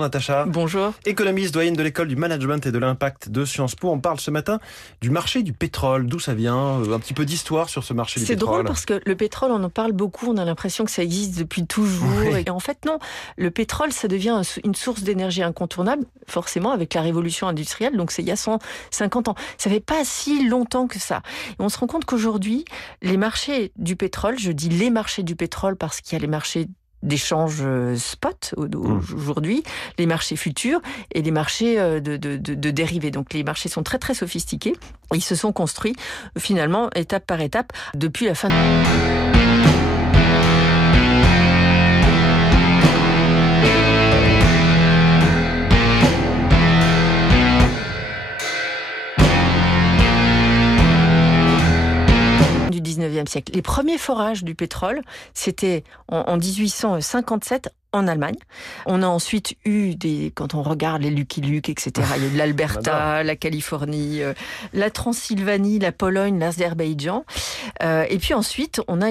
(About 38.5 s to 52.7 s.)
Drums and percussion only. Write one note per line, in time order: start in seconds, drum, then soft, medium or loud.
38.85 crash medium
39.34 kick loud
39.63 snare loud
39.63 crash medium
40.14 kick loud
40.43 crash medium
40.93 kick loud
41.23 kick loud
41.23 crash medium
42.02 kick loud
42.02 crash medium
42.52 kick loud
42.81 snare loud
42.81 crash medium
43.64 snare medium
44.12 mid tom medium
44.25 floor tom medium
44.40 kick loud
44.40 crash loud
45.21 crash medium
45.71 kick loud
46.00 snare loud
46.00 crash medium
46.51 kick loud
46.81 crash medium
47.30 kick loud
47.60 kick loud
47.60 crash medium
48.39 crash medium
49.19 kick loud
49.19 snare loud
49.19 crash medium
49.99 kick loud
49.99 crash medium
50.78 kick loud
50.78 crash medium
51.46 snare soft
51.58 crash medium
52.08 kick loud
52.38 snare loud
52.38 crash medium